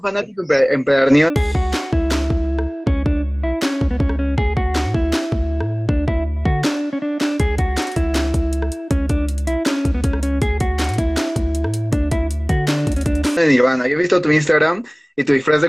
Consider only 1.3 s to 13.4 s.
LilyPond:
<<
  \new Staff \with { instrumentName = "Clean electric guitar" } { \time 4/4 \key cis \phrygian \tempo 4 = 159 gis'8 fis'4 e'2~ e'8 | cis'8 d'8 r8 e'8 cis'8. b16 cis'8 cis'8 | gis'8 fis'4 e'2~ e'8 | d'8 e'8 r8 fis'8 d'8. cis'16 d'8 d'8 |
gis'8 fis'4 e'2~ e'8 | cis'8 d'8 r8 e'8 cis'8. b16 cis'8 cis'8 | gis'8 fis'4 e'2~ e'8 | d'8 e'8 r8 fis'8 d'8. cis'16 d'8 d'8 | }
  \new Staff \with { instrumentName = "808-style bass" } { \clef bass \time 4/4 \key cis \phrygian cis,8 cis,8 r8 cis,4 cis,4 r8 | cis,8 cis,4 b,,16 r8. cis,8 cis,4 | d,8 d,8. a,16 d,8 r8 d,8. a,8. | d,8 d,4 d8 r2 |
cis,8 cis,8 r8 cis,4 cis,4 r8 | cis,8 cis,4 b,,16 r8. cis,8 cis,4 | d,8 d,8. a,16 d,8 r8 d,8. a,8. | d,8 d,4 d4 d,8 d,8 r8 | }
  \new DrumStaff \with { instrumentName = "Drums" } \drummode { \time 4/4 <cymc bd>8 bd8 <hc sn>8 bd8 <hc sn>8 bd8 r16 ss8. | bd8 bd8 r4 <hc sn>8 bd8 bd16 ss8. | bd8 bd8 <hc sn>8 bd8 <hc sn>8 bd8 r16 ss8. | bd8 bd8 r8 bd8 <hc sn>4 r8 <hc sn>8 |
<hh bd>8 <hh bd>8 <hc hh sn>32 hh32 hh32 hh32 <hh bd>8 <hc hh sn>8 <hh bd>8 hh16 ss16 hh8 | <hh bd>8 <hh bd>8 hh16 hh16 hh8 <hc hh sn>8 <hh bd>8 <hh bd>16 ss16 hh8 | <hh bd>8 <hh bd>8 <hc hh sn>32 hh32 hh32 hh32 <hh bd>8 <hc hh sn>8 <hh bd>8 hh16 ss16 hh8 | <hh bd>8 <hh bd>8 hh8 <hh bd>8 <hc hh sn>8 <hh bd>32 hh32 hh32 hh32 <hh bd>16 hh16 <hc hho sn>8 | }
>>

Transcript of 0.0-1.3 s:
fanático empedernido